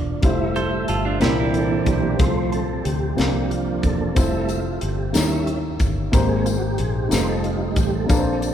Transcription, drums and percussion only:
0.23 kick, closed hi-hat
0.56 closed hi-hat
0.88 closed hi-hat
1.21 snare, closed hi-hat
1.54 closed hi-hat
1.86 kick, closed hi-hat
2.19 kick, closed hi-hat
2.52 closed hi-hat
2.85 closed hi-hat
3.18 snare, closed hi-hat
3.51 closed hi-hat
3.83 kick, closed hi-hat
4.16 kick, closed hi-hat, tambourine
4.49 closed hi-hat, tambourine
4.81 closed hi-hat
5.14 snare, closed hi-hat, tambourine
5.47 closed hi-hat
5.80 kick, closed hi-hat, tambourine
6.13 kick, closed hi-hat, tambourine
6.46 closed hi-hat, tambourine
6.78 closed hi-hat
7.11 snare, closed hi-hat, tambourine
7.44 closed hi-hat
7.76 kick, closed hi-hat, tambourine
8.09 kick, closed hi-hat, tambourine
8.42 closed hi-hat, tambourine

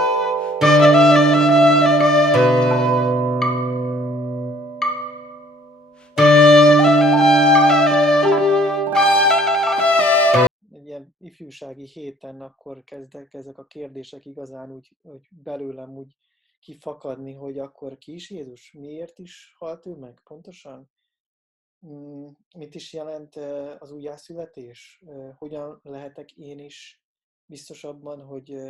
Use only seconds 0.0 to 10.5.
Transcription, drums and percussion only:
0.63 high woodblock
2.01 high woodblock
2.71 low woodblock
3.42 high woodblock
4.82 high woodblock
6.19 high woodblock
7.55 high woodblock
8.25 low woodblock
8.96 high woodblock
9.67 high woodblock, low woodblock
10.34 high woodblock

